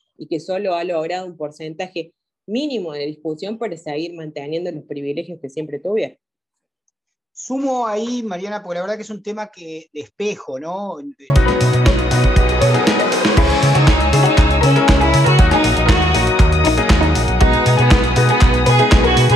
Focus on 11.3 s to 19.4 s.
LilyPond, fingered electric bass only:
\new Staff \with { instrumentName = "Fingered electric bass" } { \clef bass \time 4/4 \key cis \dorian \tempo 4 = 119 b,,16 r16 b,16 b,16 b,,8 b,16 r16 b,,8 b,16 r4 r16 | cis,16 r16 cis16 cis16 cis,8 cis16 r16 cis,8 cis16 r16 cis,8 cis16 cis16 | dis,16 r16 ais,,16 ais,,16 dis,8 ais,,16 r16 dis,8 ais,,16 r16 dis,8 ais,,16 ais,,16 | b,,16 r16 b,16 b,16 b,,8 b,16 r16 b,,8 b,16 r16 b,,8 b,16 b,16 | }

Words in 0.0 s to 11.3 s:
y que solo ha logrado un porcentaje mínimo de discusión para seguir manteniendo los privilegios que siempre tuvieron. Sumo ahí, Mariana, porque la verdad que es un tema que, de espejo, ¿no?